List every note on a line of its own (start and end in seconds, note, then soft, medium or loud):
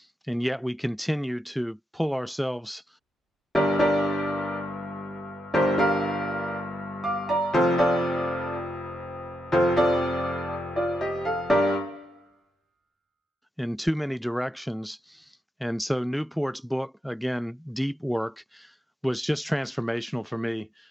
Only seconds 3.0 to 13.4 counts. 3.55 5.50 G1 medium
3.55 5.50 G2 medium
3.55 3.74 D4 medium
3.55 3.74 G4 medium
3.55 3.74 A#4 medium
3.55 3.75 D5 medium
3.79 4.56 D4 medium
3.79 4.56 G4 medium
3.79 4.56 A#4 medium
3.79 4.57 D5 medium
5.54 7.49 G1 medium
5.54 7.49 G2 medium
5.54 5.73 D4 medium
5.54 5.73 G4 medium
5.54 5.73 A#4 medium
5.54 5.74 C5 medium
5.78 6.55 D4 medium
5.78 6.55 G4 medium
5.78 6.55 A#4 medium
5.78 6.55 F5 medium
7.04 7.27 F5 medium
7.04 7.27 D6 medium
7.29 7.76 D5 medium
7.29 7.76 A#5 medium
7.53 9.48 F1 medium
7.53 9.48 F2 medium
7.53 7.72 C4 medium
7.53 7.72 F4 medium
7.53 7.73 A4 medium
7.53 7.73 C5 medium
7.78 8.54 C4 medium
7.78 8.54 F4 medium
7.78 8.54 A4 medium
7.78 8.55 D5 medium
9.52 11.46 F1 medium
9.52 11.46 F2 medium
9.52 9.71 C4 medium
9.52 9.71 F4 medium
9.52 9.71 A4 medium
9.52 9.71 C5 medium
9.76 10.52 C4 medium
9.76 10.53 F4 medium
9.76 10.53 A4 medium
9.76 10.53 D5 medium
10.76 11.00 F4 soft
10.76 10.99 D5 medium
11.01 11.24 G4 medium
11.01 11.24 D#5 medium
11.25 11.73 A4 soft
11.25 11.72 F5 medium
11.50 11.73 G2 medium
11.50 11.73 D4 medium
11.50 11.73 G4 medium
11.50 11.73 A#4 medium
11.50 11.73 D5 medium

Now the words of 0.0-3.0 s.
And yet we continue to pull ourselves